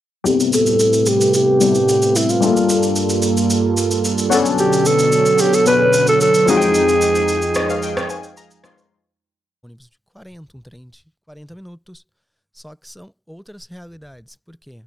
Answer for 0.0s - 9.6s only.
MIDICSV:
0, 0, Header, 1, 5, 480
1, 0, Start_track
1, 0, Tempo, 540541
1, 232, Time_signature, 4, 2, 24, 8
1, 8551, End_track
2, 0, Start_track
2, 0, Title_t, "Alto saxophone"
2, 0, Program_c, 0, 65
2, 242, Note_on_c, 0, 67, 96
2, 348, Note_off_c, 0, 67, 0
2, 481, Note_on_c, 0, 69, 112
2, 962, Note_on_c, 0, 67, 98
2, 975, Note_off_c, 0, 69, 0
2, 1197, Note_off_c, 0, 67, 0
2, 1203, Note_on_c, 0, 67, 98
2, 1922, Note_on_c, 0, 64, 81
2, 1936, Note_off_c, 0, 67, 0
2, 2048, Note_on_c, 0, 65, 79
2, 2062, Note_off_c, 0, 64, 0
2, 2522, Note_off_c, 0, 65, 0
2, 4081, Note_on_c, 0, 67, 89
2, 4320, Note_on_c, 0, 69, 103
2, 4333, Note_off_c, 0, 67, 0
2, 4801, Note_on_c, 0, 67, 90
2, 4814, Note_off_c, 0, 69, 0
2, 4926, Note_on_c, 0, 69, 86
2, 4939, Note_off_c, 0, 67, 0
2, 5036, Note_off_c, 0, 69, 0
2, 5040, Note_on_c, 0, 71, 101
2, 5375, Note_off_c, 0, 71, 0
2, 5406, Note_on_c, 0, 69, 97
2, 5509, Note_off_c, 0, 69, 0
2, 5520, Note_on_c, 0, 69, 91
2, 5764, Note_on_c, 0, 68, 100
2, 5777, Note_off_c, 0, 69, 0
2, 7678, Note_off_c, 0, 68, 0
2, 8551, End_track
3, 0, Start_track
3, 0, Title_t, "Synth keys"
3, 0, Program_c, 1, 88
3, 214, Note_on_c, 1, 55, 64
3, 225, Note_on_c, 1, 59, 56
3, 236, Note_on_c, 1, 60, 60
3, 247, Note_on_c, 1, 64, 60
3, 257, Note_on_c, 1, 69, 69
3, 395, Control_c, 1, 64, 127
3, 1399, Note_off_c, 1, 55, 0
3, 1404, Note_off_c, 1, 59, 0
3, 1410, Note_off_c, 1, 60, 0
3, 1415, Note_off_c, 1, 64, 0
3, 1420, Note_off_c, 1, 69, 0
3, 1427, Note_on_c, 1, 55, 47
3, 1433, Note_on_c, 1, 59, 45
3, 1438, Note_on_c, 1, 60, 42
3, 1443, Note_on_c, 1, 64, 42
3, 1449, Note_on_c, 1, 69, 52
3, 2125, Note_off_c, 1, 55, 0
3, 2136, Note_on_c, 1, 55, 65
3, 2146, Note_on_c, 1, 57, 49
3, 2152, Note_off_c, 1, 59, 0
3, 2155, Note_off_c, 1, 60, 0
3, 2156, Note_on_c, 1, 62, 59
3, 2157, Note_off_c, 1, 64, 0
3, 2160, Note_off_c, 1, 69, 0
3, 2164, Control_c, 1, 64, 0
3, 2167, Note_on_c, 1, 65, 59
3, 2178, Note_on_c, 1, 69, 75
3, 2204, Note_on_c, 1, 58, 57
3, 2209, Note_off_c, 1, 57, 0
3, 2304, Control_c, 1, 64, 127
3, 3790, Note_off_c, 1, 55, 0
3, 3800, Note_off_c, 1, 62, 0
3, 3806, Note_off_c, 1, 65, 0
3, 3811, Note_off_c, 1, 69, 0
3, 3816, Note_on_c, 1, 54, 78
3, 3825, Note_off_c, 1, 58, 0
3, 3825, Note_on_c, 1, 59, 70
3, 3836, Note_on_c, 1, 61, 70
3, 3843, Control_c, 1, 64, 0
3, 3847, Note_on_c, 1, 62, 71
3, 3857, Note_on_c, 1, 69, 85
3, 4002, Control_c, 1, 64, 127
3, 4999, Note_off_c, 1, 54, 0
3, 5004, Note_off_c, 1, 59, 0
3, 5010, Note_off_c, 1, 61, 0
3, 5015, Note_off_c, 1, 62, 0
3, 5021, Note_off_c, 1, 69, 0
3, 5026, Note_on_c, 1, 54, 49
3, 5031, Note_on_c, 1, 59, 43
3, 5036, Note_on_c, 1, 61, 43
3, 5042, Note_on_c, 1, 62, 45
3, 5047, Note_on_c, 1, 71, 51
3, 5735, Note_on_c, 1, 53, 66
3, 5746, Note_on_c, 1, 56, 59
3, 5749, Note_off_c, 1, 54, 0
3, 5751, Note_off_c, 1, 59, 0
3, 5754, Note_off_c, 1, 61, 0
3, 5756, Note_on_c, 1, 60, 58
3, 5757, Note_off_c, 1, 62, 0
3, 5759, Note_off_c, 1, 71, 0
3, 5764, Control_c, 1, 64, 0
3, 5766, Note_on_c, 1, 63, 60
3, 5776, Note_on_c, 1, 66, 56
3, 5824, Note_off_c, 1, 66, 0
3, 5835, Note_on_c, 1, 79, 70
3, 5925, Control_c, 1, 64, 127
3, 6715, Note_on_c, 1, 75, 70
3, 6829, Note_off_c, 1, 75, 0
3, 6839, Note_on_c, 1, 77, 72
3, 6945, Note_off_c, 1, 77, 0
3, 6945, Note_off_c, 1, 79, 0
3, 6955, Note_on_c, 1, 79, 70
3, 7177, Note_off_c, 1, 79, 0
3, 7195, Note_on_c, 1, 80, 69
3, 7416, Note_off_c, 1, 80, 0
3, 7435, Note_on_c, 1, 82, 73
3, 7628, Note_off_c, 1, 53, 0
3, 7633, Note_off_c, 1, 56, 0
3, 7638, Note_off_c, 1, 60, 0
3, 7643, Note_off_c, 1, 63, 0
3, 7657, Note_off_c, 1, 82, 0
3, 7666, Note_on_c, 1, 53, 58
3, 7672, Note_on_c, 1, 56, 54
3, 7676, Note_on_c, 1, 60, 53
3, 7676, Note_on_c, 1, 84, 71
3, 7682, Note_on_c, 1, 63, 54
3, 7687, Note_on_c, 1, 65, 68
3, 7897, Note_off_c, 1, 84, 0
3, 7909, Note_off_c, 1, 53, 0
3, 7912, Note_off_c, 1, 56, 0
3, 7914, Note_off_c, 1, 60, 0
3, 7917, Note_off_c, 1, 63, 0
3, 7919, Note_off_c, 1, 65, 0
3, 7923, Control_c, 1, 64, 0
3, 8551, End_track
4, 0, Start_track
4, 0, Title_t, "Analog synth pad"
4, 0, Program_c, 2, 89
4, 229, Note_on_c, 2, 45, 77
4, 229, Note_on_c, 2, 48, 67
4, 229, Note_on_c, 2, 57, 69
4, 230, Note_on_c, 2, 67, 69
4, 231, Note_on_c, 2, 71, 84
4, 2131, Note_off_c, 2, 45, 0
4, 2131, Note_off_c, 2, 48, 0
4, 2131, Note_off_c, 2, 57, 0
4, 2132, Note_off_c, 2, 67, 0
4, 2132, Note_off_c, 2, 71, 0
4, 2151, Note_on_c, 2, 43, 75
4, 2151, Note_on_c, 2, 69, 82
4, 2152, Note_on_c, 2, 55, 70
4, 2152, Note_on_c, 2, 58, 71
4, 2153, Note_on_c, 2, 65, 69
4, 3815, Note_off_c, 2, 43, 0
4, 3815, Note_off_c, 2, 55, 0
4, 3815, Note_off_c, 2, 58, 0
4, 3815, Note_off_c, 2, 65, 0
4, 3831, Note_on_c, 2, 50, 70
4, 3832, Note_on_c, 2, 47, 78
4, 3832, Note_on_c, 2, 54, 67
4, 3832, Note_on_c, 2, 73, 69
4, 5716, Note_off_c, 2, 69, 0
4, 5732, Note_off_c, 2, 50, 0
4, 5732, Note_off_c, 2, 54, 0
4, 5732, Note_off_c, 2, 73, 0
4, 5733, Note_off_c, 2, 47, 0
4, 5748, Note_on_c, 2, 53, 69
4, 5749, Note_on_c, 2, 41, 75
4, 5749, Note_on_c, 2, 56, 70
4, 5749, Note_on_c, 2, 63, 70
4, 5749, Note_on_c, 2, 79, 86
4, 7888, Note_off_c, 2, 53, 0
4, 7889, Note_off_c, 2, 41, 0
4, 7889, Note_off_c, 2, 56, 0
4, 7889, Note_off_c, 2, 63, 0
4, 7889, Note_off_c, 2, 79, 0
4, 8551, End_track
5, 0, Start_track
5, 0, Title_t, "Drums"
5, 231, Note_on_c, 9, 82, 56
5, 320, Note_off_c, 9, 82, 0
5, 357, Note_on_c, 9, 82, 49
5, 446, Note_off_c, 9, 82, 0
5, 471, Note_on_c, 9, 82, 98
5, 560, Note_off_c, 9, 82, 0
5, 590, Note_on_c, 9, 82, 54
5, 679, Note_off_c, 9, 82, 0
5, 708, Note_on_c, 9, 82, 68
5, 796, Note_off_c, 9, 82, 0
5, 828, Note_on_c, 9, 82, 50
5, 917, Note_off_c, 9, 82, 0
5, 943, Note_on_c, 9, 82, 86
5, 1032, Note_off_c, 9, 82, 0
5, 1075, Note_on_c, 9, 82, 60
5, 1164, Note_off_c, 9, 82, 0
5, 1190, Note_on_c, 9, 82, 71
5, 1279, Note_off_c, 9, 82, 0
5, 1430, Note_on_c, 9, 82, 94
5, 1519, Note_off_c, 9, 82, 0
5, 1553, Note_on_c, 9, 82, 47
5, 1642, Note_off_c, 9, 82, 0
5, 1675, Note_on_c, 9, 82, 74
5, 1764, Note_off_c, 9, 82, 0
5, 1796, Note_on_c, 9, 82, 58
5, 1884, Note_off_c, 9, 82, 0
5, 1916, Note_on_c, 9, 82, 99
5, 2005, Note_off_c, 9, 82, 0
5, 2037, Note_on_c, 9, 82, 49
5, 2126, Note_off_c, 9, 82, 0
5, 2152, Note_on_c, 9, 82, 53
5, 2241, Note_off_c, 9, 82, 0
5, 2279, Note_on_c, 9, 82, 46
5, 2367, Note_off_c, 9, 82, 0
5, 2393, Note_on_c, 9, 82, 96
5, 2482, Note_off_c, 9, 82, 0
5, 2512, Note_on_c, 9, 82, 54
5, 2601, Note_off_c, 9, 82, 0
5, 2628, Note_on_c, 9, 82, 66
5, 2717, Note_off_c, 9, 82, 0
5, 2749, Note_on_c, 9, 82, 51
5, 2838, Note_off_c, 9, 82, 0
5, 2863, Note_on_c, 9, 82, 81
5, 2952, Note_off_c, 9, 82, 0
5, 2995, Note_on_c, 9, 82, 59
5, 3084, Note_off_c, 9, 82, 0
5, 3111, Note_on_c, 9, 82, 69
5, 3200, Note_off_c, 9, 82, 0
5, 3351, Note_on_c, 9, 82, 100
5, 3439, Note_off_c, 9, 82, 0
5, 3473, Note_on_c, 9, 82, 48
5, 3562, Note_off_c, 9, 82, 0
5, 3594, Note_on_c, 9, 82, 72
5, 3683, Note_off_c, 9, 82, 0
5, 3715, Note_on_c, 9, 82, 54
5, 3803, Note_off_c, 9, 82, 0
5, 3836, Note_on_c, 9, 82, 103
5, 3925, Note_off_c, 9, 82, 0
5, 3957, Note_on_c, 9, 82, 49
5, 4046, Note_off_c, 9, 82, 0
5, 4070, Note_on_c, 9, 82, 57
5, 4159, Note_off_c, 9, 82, 0
5, 4198, Note_on_c, 9, 82, 49
5, 4287, Note_off_c, 9, 82, 0
5, 4312, Note_on_c, 9, 82, 95
5, 4401, Note_off_c, 9, 82, 0
5, 4431, Note_on_c, 9, 82, 56
5, 4520, Note_off_c, 9, 82, 0
5, 4548, Note_on_c, 9, 82, 65
5, 4637, Note_off_c, 9, 82, 0
5, 4669, Note_on_c, 9, 82, 50
5, 4758, Note_off_c, 9, 82, 0
5, 4783, Note_on_c, 9, 82, 86
5, 4872, Note_off_c, 9, 82, 0
5, 4915, Note_on_c, 9, 82, 60
5, 5003, Note_off_c, 9, 82, 0
5, 5029, Note_on_c, 9, 82, 72
5, 5118, Note_off_c, 9, 82, 0
5, 5269, Note_on_c, 9, 82, 99
5, 5358, Note_off_c, 9, 82, 0
5, 5392, Note_on_c, 9, 82, 47
5, 5480, Note_off_c, 9, 82, 0
5, 5513, Note_on_c, 9, 82, 72
5, 5601, Note_off_c, 9, 82, 0
5, 5633, Note_on_c, 9, 82, 59
5, 5722, Note_off_c, 9, 82, 0
5, 5755, Note_on_c, 9, 82, 98
5, 5844, Note_off_c, 9, 82, 0
5, 5876, Note_on_c, 9, 82, 48
5, 5965, Note_off_c, 9, 82, 0
5, 5990, Note_on_c, 9, 82, 56
5, 6079, Note_off_c, 9, 82, 0
5, 6116, Note_on_c, 9, 82, 49
5, 6205, Note_off_c, 9, 82, 0
5, 6230, Note_on_c, 9, 82, 100
5, 6319, Note_off_c, 9, 82, 0
5, 6352, Note_on_c, 9, 82, 54
5, 6440, Note_off_c, 9, 82, 0
5, 6468, Note_on_c, 9, 82, 69
5, 6557, Note_off_c, 9, 82, 0
5, 6589, Note_on_c, 9, 82, 50
5, 6678, Note_off_c, 9, 82, 0
5, 6703, Note_on_c, 9, 82, 90
5, 6712, Note_on_c, 9, 37, 86
5, 6792, Note_off_c, 9, 82, 0
5, 6801, Note_off_c, 9, 37, 0
5, 6835, Note_on_c, 9, 82, 62
5, 6924, Note_off_c, 9, 82, 0
5, 6951, Note_on_c, 9, 82, 68
5, 7040, Note_off_c, 9, 82, 0
5, 7077, Note_on_c, 9, 37, 99
5, 7083, Note_on_c, 9, 82, 43
5, 7165, Note_off_c, 9, 37, 0
5, 7172, Note_off_c, 9, 82, 0
5, 7191, Note_on_c, 9, 82, 104
5, 7280, Note_off_c, 9, 82, 0
5, 7313, Note_on_c, 9, 82, 47
5, 7402, Note_off_c, 9, 82, 0
5, 7435, Note_on_c, 9, 82, 74
5, 7523, Note_off_c, 9, 82, 0
5, 7555, Note_on_c, 9, 82, 57
5, 7644, Note_off_c, 9, 82, 0
5, 7668, Note_on_c, 9, 37, 87
5, 7677, Note_on_c, 9, 82, 103
5, 7757, Note_off_c, 9, 37, 0
5, 7766, Note_off_c, 9, 82, 0
5, 7798, Note_on_c, 9, 82, 49
5, 7886, Note_off_c, 9, 82, 0
5, 8551, End_track
0, 0, End_of_file